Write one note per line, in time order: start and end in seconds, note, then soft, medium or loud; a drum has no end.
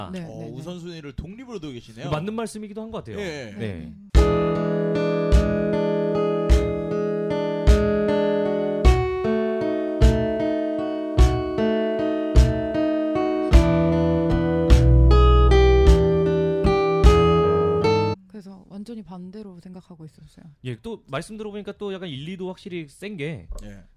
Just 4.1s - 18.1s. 4.15 4.85 E2 medium
4.15 8.85 E3 medium
4.15 4.54 G#3 medium
4.15 4.94 D4 medium
4.15 6.12 G#4 medium
4.15 kick medium
4.55 5.33 G#3 medium
4.95 5.72 D4 medium
5.32 6.04 E2 medium
5.32 6.90 G#3 medium
5.32 kick medium
5.73 7.29 D4 medium
6.15 6.51 G#4 soft
6.50 7.21 E2 medium
6.50 8.45 G#4 soft
6.50 kick medium
6.91 7.67 G#3 soft
7.30 8.07 D4 medium
7.67 8.38 E2 medium
7.67 8.85 G#3 medium
7.67 kick medium
8.08 8.81 D4 medium
8.45 8.80 F#4 medium
8.85 9.55 B2 medium
8.85 10.77 F#4 medium
8.85 kick medium
9.24 10.00 A3 medium
9.61 10.38 D#4 medium
10.01 10.71 B2 medium
10.01 11.57 A3 medium
10.01 kick medium
10.40 11.96 D#4 medium
10.78 11.17 F#4 medium
11.17 11.88 B2 medium
11.17 13.14 F#4 medium
11.17 kick medium
11.58 12.34 A3 medium
11.99 12.73 D#4 soft
12.35 13.06 B2 medium
12.35 13.48 A3 medium
12.35 kick medium
12.74 13.48 D#4 medium
13.15 13.49 F#4 soft
13.51 14.22 E2 medium
13.51 14.16 E2 loud
13.51 18.15 E3 medium
13.51 14.29 B3 medium
13.51 13.91 D4 medium
13.51 15.10 E4 medium
13.51 kick medium
13.92 15.86 D4 soft
14.30 14.62 E2 medium
14.30 18.15 B3 soft
14.68 15.86 B1 loud
14.68 15.39 E2 medium
14.68 kick medium
15.11 15.49 G#4 loud
15.51 16.65 G4 medium
15.85 16.56 E2 medium
15.85 16.49 E2 medium
15.85 16.25 D4 soft
15.85 kick medium
16.26 18.15 D4 soft
16.64 16.95 E3 medium
16.64 17.04 G4 medium
17.04 17.97 E2 medium
17.04 17.43 E2 medium
17.04 17.82 G#4 loud
17.04 kick medium
17.43 17.81 F#2 medium
17.81 18.15 G#2 medium
17.81 18.15 A4 loud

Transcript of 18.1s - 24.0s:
그래서 완전히 반대로 생각하고 있었어요. 예, 또 말씀 들어보니까 또 약간 일리도 확실히 센게 예.